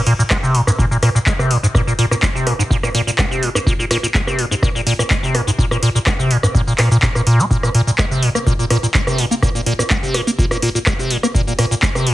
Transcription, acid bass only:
0.07 0.14 A#2 loud
0.19 0.23 A#2 medium
0.31 0.38 G#3 medium
0.43 0.56 C3 medium
0.55 0.62 A#2 medium
0.67 0.71 G#2 medium
0.79 0.86 A#2 loud
0.91 0.97 A#2 medium
1.03 1.10 A#2 loud
1.15 1.19 A#2 medium
1.27 1.34 G#3 medium
1.39 1.52 C3 medium
1.51 1.58 A#2 medium
1.63 1.67 G#2 medium
1.75 1.82 A#2 loud
1.87 1.94 A#2 medium
1.99 2.06 A#2 loud
2.11 2.15 A#2 medium
2.23 2.30 G#3 medium
2.35 2.48 C3 medium
2.47 2.54 A#2 medium
2.59 2.63 G#2 medium
2.71 2.78 A#2 medium
2.83 2.90 A#2 medium
2.95 3.02 A#2 loud
3.07 3.11 A#2 medium
3.19 3.26 G#3 medium
3.31 3.44 C3 medium
3.43 3.50 A#2 medium
3.55 3.59 G#2 medium
3.67 3.74 A#2 loud
3.79 3.86 A#2 medium
3.91 3.98 A#2 loud
4.03 4.07 A#2 medium
4.15 4.22 G#3 medium
4.27 4.40 C3 medium
4.39 4.46 A#2 medium
4.51 4.55 G#2 medium
4.63 4.70 A#2 loud
4.75 4.82 A#2 medium
4.87 4.94 A#2 loud
4.99 5.03 A#2 medium
5.11 5.18 G#3 medium
5.23 5.36 C3 medium
5.35 5.42 A#2 medium
5.47 5.51 G#2 medium
5.59 5.66 A#2 loud
5.71 5.77 A#2 medium
5.83 5.90 A#2 loud
5.95 5.99 A#2 medium
6.07 6.14 G#3 medium
6.19 6.32 C3 medium
6.31 6.38 A#2 medium
6.43 6.47 G#2 medium
6.55 6.62 A#2 medium
6.67 6.74 A#2 medium
6.79 6.89 A#2 medium
6.91 6.98 A#2 loud
7.03 7.10 A#2 medium
7.15 7.22 A#2 medium
7.27 7.41 A#2 loud
7.39 7.46 A#3 medium
7.51 7.58 A#2 loud
7.63 7.70 A#2 medium
7.75 7.82 A#2 loud
7.87 7.91 A#2 medium
7.99 8.06 G#3 medium
8.11 8.24 C3 medium
8.23 8.30 A#2 medium
8.35 8.39 A#3 medium
8.47 8.54 A#2 loud
8.59 8.65 A#2 medium
8.71 8.78 A#2 loud
8.83 8.87 A#2 medium
8.95 9.02 G#3 medium
9.07 9.20 C3 medium
9.19 9.26 A#2 medium
9.31 9.35 A#3 medium
9.43 9.50 A#2 loud
9.55 9.61 A#2 medium
9.66 9.73 A#2 loud
9.79 9.83 A#2 medium
9.90 9.97 G#3 medium
10.03 10.16 C3 medium
10.14 10.21 A#2 medium
10.27 10.31 A#3 medium
10.39 10.46 A#2 loud
10.51 10.57 A#2 medium
10.63 10.70 A#2 loud
10.75 10.79 A#2 medium
10.87 10.94 G#3 medium
10.99 11.12 C3 medium
11.11 11.18 A#2 medium
11.23 11.27 A#3 medium
11.35 11.42 A#2 loud
11.47 11.54 A#2 medium
11.59 11.66 A#2 loud
11.71 11.75 A#2 medium
11.83 11.90 G#3 medium
11.95 12.08 C3 medium
12.07 12.14 A#2 medium

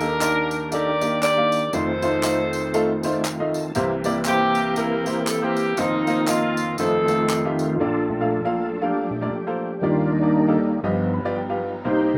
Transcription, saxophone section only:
0.00 0.68 D4 medium
0.00 0.68 G4 medium
0.00 0.68 A#4 loud
0.72 1.22 G4 medium
0.72 1.22 A#4 medium
0.72 1.21 D5 loud
1.22 1.70 G4 medium
1.22 1.70 A#4 medium
1.22 1.70 D5 loud
1.74 3.22 D#4 medium
1.74 3.22 A4 medium
1.74 3.25 C5 loud
4.27 5.24 A#3 medium
4.27 4.76 E4 medium
4.27 4.74 G4 loud
4.77 5.41 E4 medium
4.77 5.40 G4 medium
4.77 5.24 A#4 loud
5.27 5.41 A4 loud
5.42 5.75 A#3 medium
5.42 5.75 E4 medium
5.42 5.78 G4 loud
5.78 6.28 A#3 medium
5.78 6.28 C4 medium
5.78 6.28 D#4 loud
6.29 6.76 A#3 medium
6.29 6.76 C4 medium
6.29 6.79 F4 medium
6.79 7.76 C4 medium
6.79 7.77 D#4 medium
6.79 7.55 A4 medium

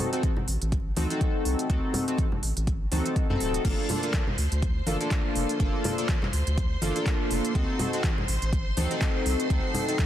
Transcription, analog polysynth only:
0.13 0.31 C4 medium
0.13 0.31 D#4 medium
0.13 0.31 F#4 medium
0.13 0.31 A4 medium
0.96 1.07 C4 medium
0.96 1.07 D#4 medium
0.96 1.07 F#4 medium
0.96 1.07 A4 medium
1.10 1.67 C4 medium
1.10 1.67 D#4 medium
1.10 1.67 F#4 medium
1.10 1.67 A4 medium
1.69 2.04 C4 medium
1.69 2.05 D#4 medium
1.69 2.05 F#4 medium
1.69 2.05 A4 medium
2.08 2.26 C4 medium
2.08 2.26 D#4 medium
2.08 2.26 F#4 medium
2.08 2.26 A4 medium
2.91 3.26 C4 medium
2.91 3.27 D#4 medium
2.91 3.27 F#4 medium
2.91 3.27 A4 medium
3.30 3.62 C4 medium
3.30 3.62 D#4 medium
3.30 3.62 F#4 medium
3.30 3.62 A4 loud
3.64 4.00 A#3 medium
3.64 4.00 D4 medium
3.64 4.00 F4 medium
3.64 4.00 A4 medium
4.03 4.21 A#3 medium
4.03 4.21 D4 medium
4.03 4.21 F4 medium
4.03 4.21 A4 medium
4.87 4.97 A#3 medium
4.87 4.97 D4 medium
4.87 4.97 F4 medium
4.87 4.97 A4 medium
5.00 5.57 A#3 medium
5.00 5.57 D4 medium
5.00 5.57 F4 medium
5.00 5.58 A4 medium
5.60 5.95 A#3 medium
5.60 5.95 D4 medium
5.60 5.95 F4 medium
5.60 5.95 A4 medium
5.98 6.16 A#3 medium
5.98 6.16 D4 medium
5.98 6.16 F4 medium
5.98 6.17 A4 medium
6.82 6.92 A#3 medium
6.82 6.92 D4 medium
6.82 6.92 F4 medium
6.82 6.93 A4 medium
6.95 7.52 A#3 medium
6.95 7.52 D4 medium
6.95 7.53 F4 medium
6.95 7.53 A4 medium
7.55 7.90 C4 medium
7.55 7.90 D#4 medium
7.55 7.90 F#4 medium
7.55 7.90 A4 loud
7.93 8.11 C4 medium
7.93 8.12 D#4 medium
7.93 8.12 F#4 medium
7.93 8.12 A4 medium
8.77 8.87 C4 medium
8.77 8.87 D#4 medium
8.77 8.88 F#4 medium
8.77 8.88 A4 medium
8.90 9.47 C4 medium
8.90 9.48 D#4 medium
8.90 9.48 F#4 medium
8.90 9.48 A4 medium
9.50 9.85 C4 medium
9.50 9.85 D#4 medium
9.50 9.85 F#4 medium
9.50 9.85 A4 medium
9.88 10.05 C4 medium
9.88 10.05 D#4 medium
9.88 10.05 F#4 medium
9.88 10.05 A4 medium

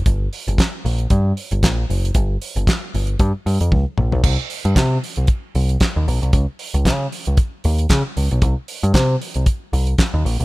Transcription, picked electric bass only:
0.06 0.27 G1 medium
0.47 0.56 G1 medium
0.85 1.05 A#1 medium
1.11 1.31 G2 medium
1.51 1.60 G1 medium
1.63 1.84 A#1 medium
1.90 2.10 F#1 medium
2.15 2.36 G1 loud
2.56 2.65 G1 medium
2.94 3.15 G1 medium
3.20 3.31 G2 loud
3.46 3.58 G2 medium
3.61 3.70 F2 medium
3.72 3.84 C#2 medium
3.98 4.13 A#1 medium
4.13 4.22 B1 medium
4.24 4.36 C2 medium
4.65 4.74 G2 medium
4.76 4.97 C3 loud
5.17 5.26 C2 medium
5.55 5.76 C2 medium
5.96 6.05 D#2 medium
6.08 6.19 B1 medium
6.22 6.31 C2 medium
6.34 6.45 C#2 loud
6.74 6.87 C#2 medium
6.86 7.06 C#3 medium
7.27 7.36 C#2 medium
7.65 7.85 D#2 loud
7.90 8.02 C#3 loud
8.17 8.28 C#2 medium
8.31 8.40 B1 medium
8.42 8.54 C2 loud
8.83 8.92 G2 loud
8.94 9.15 C3 loud
9.36 9.44 C2 medium
9.73 9.93 C2 medium
10.14 10.23 D#2 medium
10.25 10.36 A#1 loud
10.40 10.44 B1 medium

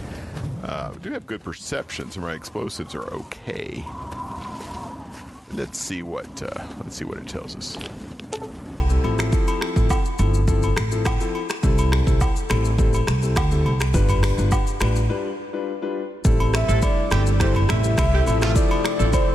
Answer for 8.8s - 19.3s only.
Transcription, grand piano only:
8.89 9.07 G3 medium
8.89 9.02 C4 medium
8.89 9.02 E4 medium
8.89 9.02 A4 medium
9.03 9.30 F3 medium
9.03 9.30 C4 medium
9.03 9.30 E4 medium
9.03 9.30 A4 loud
9.32 9.73 F3 medium
9.32 9.73 C4 medium
9.32 9.73 E4 medium
9.32 9.73 A4 loud
9.76 9.94 F3 medium
9.76 9.94 C4 medium
9.76 9.94 E4 medium
9.76 9.94 A4 medium
10.19 10.37 F3 medium
10.19 10.37 C4 medium
10.19 10.37 E4 medium
10.19 10.37 A4 medium
10.48 10.66 F3 medium
10.48 10.66 C4 medium
10.48 10.66 E4 medium
10.48 10.66 A4 loud
10.91 11.09 F3 medium
10.91 11.09 C4 medium
10.91 11.09 E4 medium
10.91 11.09 A4 medium
11.20 11.38 F3 medium
11.20 11.38 C4 medium
11.20 11.38 E4 medium
11.20 11.38 A4 medium
11.63 12.03 G3 loud
11.63 12.03 C4 medium
11.63 12.03 E4 medium
11.63 12.04 A4 loud
12.07 12.24 G3 medium
12.07 12.24 C4 medium
12.07 12.24 E4 medium
12.07 12.25 A4 medium
12.49 12.68 G3 medium
12.49 12.68 C4 medium
12.49 12.68 E4 medium
12.49 12.68 A4 medium
12.78 12.97 G3 medium
12.78 12.97 C4 medium
12.78 12.97 E4 medium
12.78 12.97 A4 loud
13.22 13.40 G3 medium
13.22 13.40 C4 medium
13.22 13.40 E4 medium
13.22 13.40 A4 medium
13.51 13.69 G3 medium
13.51 13.69 C4 medium
13.51 13.69 E4 medium
13.51 13.69 A4 medium
13.94 14.34 G3 loud
13.94 14.34 D4 medium
13.94 14.34 F4 medium
13.94 14.34 B4 loud
14.38 14.55 G3 medium
14.38 14.55 D4 medium
14.38 14.55 F4 medium
14.38 14.55 B4 medium
14.80 14.99 G3 medium
14.80 14.99 D4 medium
14.80 14.99 F4 medium
14.80 14.99 B4 medium
15.09 15.27 G3 medium
15.09 15.28 D4 medium
15.09 15.28 F4 medium
15.09 15.28 B4 loud
15.53 15.70 G3 medium
15.53 15.71 D4 medium
15.53 15.71 F4 medium
15.53 15.71 B4 medium
15.82 15.99 G3 medium
15.82 15.99 D4 medium
15.82 15.99 F4 medium
15.82 16.00 B4 medium
16.24 16.65 G3 loud
16.24 16.65 C4 medium
16.24 16.65 E4 medium
16.24 16.65 A4 loud
16.68 16.86 G3 medium
16.68 16.86 C4 medium
16.68 16.86 E4 medium
16.68 16.86 A4 medium
17.11 17.29 G3 medium
17.11 17.29 C4 medium
17.11 17.30 E4 medium
17.11 17.30 A4 medium
17.40 17.58 G3 medium
17.40 17.58 C4 medium
17.40 17.58 E4 medium
17.40 17.58 A4 loud
17.84 18.01 G3 medium
17.84 18.01 C4 medium
17.84 18.01 E4 medium
17.84 18.01 A4 medium
18.12 18.30 G3 medium
18.12 18.25 C4 medium
18.12 18.25 E4 medium
18.12 18.25 A4 medium
18.26 18.53 F3 medium
18.26 18.53 C4 medium
18.26 18.53 E4 medium
18.26 18.53 A4 loud
18.55 18.96 F3 loud
18.55 18.96 C4 medium
18.55 18.96 E4 medium
18.55 18.96 A4 loud
18.99 19.17 F3 medium
18.99 19.17 C4 medium
18.99 19.17 E4 medium
18.99 19.17 A4 medium

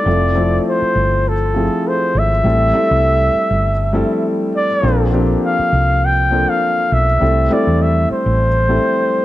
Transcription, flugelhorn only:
0.00 0.63 D5 medium
0.69 1.30 C5 medium
1.28 1.90 A4 medium
1.88 2.20 C5 medium
2.18 4.28 E5 loud
4.54 5.10 D5 medium
5.44 6.06 F5 medium
6.05 6.51 G5 medium
6.50 6.95 F5 medium
6.93 7.54 E5 medium
7.53 7.84 D5 medium
7.82 8.11 E5 medium
8.12 9.24 C5 medium

